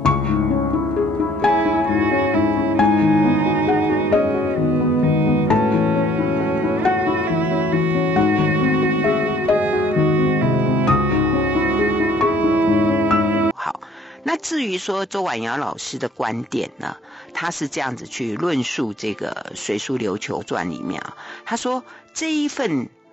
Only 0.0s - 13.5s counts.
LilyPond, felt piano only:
\new Staff \with { instrumentName = "Felt piano" } { \time 6/8 \key cis \minor \tempo 4. = 45 << { cis'''4. gis''4. | gis''4 fis''8 dis''4. | a''4. fis''4. | fis''4 e''8 dis''4. |
dis'''4. cis'''4 e'''8 | } \\ { cis,16 gis,16 cis'16 e'16 gis'16 e'16 gis'16 e'16 gis,16 cis'16 gis,16 cis'16 | gis,16 dis16 b16 fis'16 gis'16 fis'16 gis'16 fis'16 dis16 b16 dis16 b16 | a,16 e16 cis'16 e'16 fis'16 e'16 fis'16 e'16 e16 cis'16 e16 cis'16 | gis,16 dis16 bis16 fis'16 gis'16 fis'16 gis'16 fis'16 dis16 bis16 bis,16 bis16 |
cis,16 gis,16 cis'16 e'16 gis'16 e'16 gis'16 e'16 gis,16 cis'16 gis,16 cis'16 | } >> }